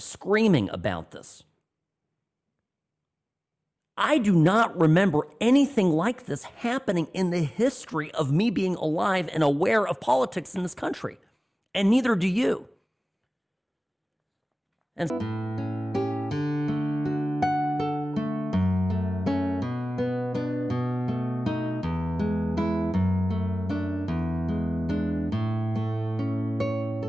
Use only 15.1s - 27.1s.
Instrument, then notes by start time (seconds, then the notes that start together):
nylon-string guitar
15.20 A2
15.58 C#4
15.94 C#4 G4
16.31 D3
16.68 A3
17.05 F#4
17.42 F#5
17.79 A4
18.16 A3
18.53 F#2
18.90 A3
19.26 A3 C#4
19.62 B2
19.98 B3
20.34 B3 D4
20.70 B2
21.08 A3
21.46 A3 D#4
21.83 E2
22.19 G#3
22.57 G#3 E4
22.94 F#2
23.30 A3
23.69 A3 D4
24.08 E2
24.48 G#3
24.89 G#3 D4
25.32 A2
25.76 A3
26.19 C#4
26.60 C#5
27.03 A4